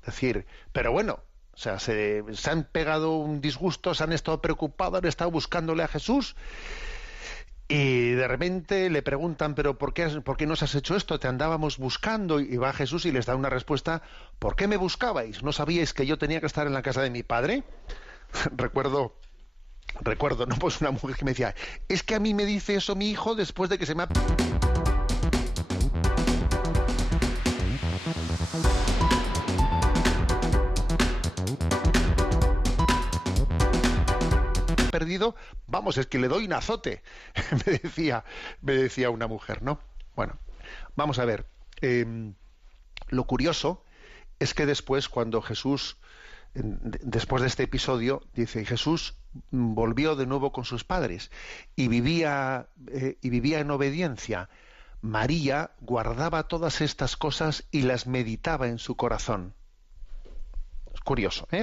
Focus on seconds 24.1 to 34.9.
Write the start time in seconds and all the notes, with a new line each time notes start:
24.15 E1 F#2 D4 F#4 G4 B4, snare, closed hi-hat
24.28 E1 E3, closed hi-hat
24.39 E2, snare, closed hi-hat
24.52 E2, kick
24.62 B1 E2 D4 F#4 G4 B4, closed hi-hat
24.75 E3, kick, closed hi-hat
24.86 E1 E2 D4 F#4 G4 B4, kick, closed hi-hat, riser
25.09 F#2, snare, closed hi-hat
25.23 E3, kick, closed hi-hat
25.33 D2, snare, closed hi-hat
25.47 closed hi-hat
25.56 E2, closed hi-hat
25.70 F#2, snare, closed hi-hat
25.80 D1 D3, closed hi-hat
25.94 E2
26.04 E1 F#2 D4 F#4 G4 B4, kick, closed hi-hat
26.17 E3, snare, closed hi-hat
26.27 E2, snare, closed hi-hat
26.41 E2, kick
26.51 E2 D4 F#4 G4 B4, closed hi-hat
26.64 E3, closed hi-hat
26.75 E1 E2 D4 F#4 G4 B4, kick, closed hi-hat
26.88 snare
26.99 F#2, snare, closed hi-hat
27.12 E3, kick, closed hi-hat
27.22 D2, snare, closed hi-hat
27.36 closed hi-hat
27.46 E2, snare, closed hi-hat
27.59 F#2, kick, closed hi-hat
27.69 D3
27.83 E2
27.93 F#2
28.06 E3
28.16 E2
28.30 E2
28.40 E2
28.53 E3
28.64 E1 E2 D4 F#4 G4 B4, kick, closed hi-hat, crash, downlifter
28.88 F#2, snare, closed hi-hat
29.01 E3 B5, kick, closed hi-hat
29.11 D2 B5, snare, clap, closed hi-hat
29.24 closed hi-hat
29.35 E2, closed hi-hat
29.48 F#2, snare, closed hi-hat
29.58 D1 D3 A5, closed hi-hat
29.72 E2 A5
29.82 E1 F#2 D4 F#4 G4 B4, kick, closed hi-hat
29.95 E3, snare, closed hi-hat
30.06 E2, snare, clap, closed hi-hat
30.19 E2, kick
30.29 E2 D4 F#4 G4 B4, closed hi-hat
30.42 E3, snare, closed hi-hat
30.52 E1 E2 D4 F#4 G4 B4, kick, closed hi-hat
30.76 F#2, closed hi-hat
30.89 E3, closed hi-hat
31.00 D2, snare, clap, closed hi-hat
31.24 E2, closed hi-hat
31.37 F#2, closed hi-hat
31.47 D3, closed hi-hat
31.60 E2, closed hi-hat
31.71 F#2 D4 F#4 G4 B4, snare, closed hi-hat
31.84 E1 E3, closed hi-hat
31.95 E2, snare, clap, closed hi-hat
32.07 E2, kick
32.17 E2 D4 F#4 G4 B4, closed hi-hat
32.31 E3, kick, closed hi-hat
32.41 E1 E2 D4 F#4 G4 B4, kick, closed hi-hat
32.65 F#2, snare, closed hi-hat
32.79 E3 B5, kick, closed hi-hat
32.89 D2 B5, snare, clap, closed hi-hat
33.02 closed hi-hat
33.13 E2, closed hi-hat
33.26 F#2, snare, closed hi-hat
33.36 D1 D3, closed hi-hat
33.50 E2
33.60 E1 F#2 D4 F#4 G4 B4, kick, closed hi-hat
33.73 E3, snare, closed hi-hat
33.84 E2, snare, clap, closed hi-hat
33.97 E2, kick
34.08 E2 D4 F#4 G4 B4, closed hi-hat
34.21 E3, snare, closed hi-hat
34.31 E1 E2 D4 F#4 G4 B4, kick, closed hi-hat
34.55 F#2, closed hi-hat
34.68 E3, closed hi-hat
34.78 D2, snare, clap, closed hi-hat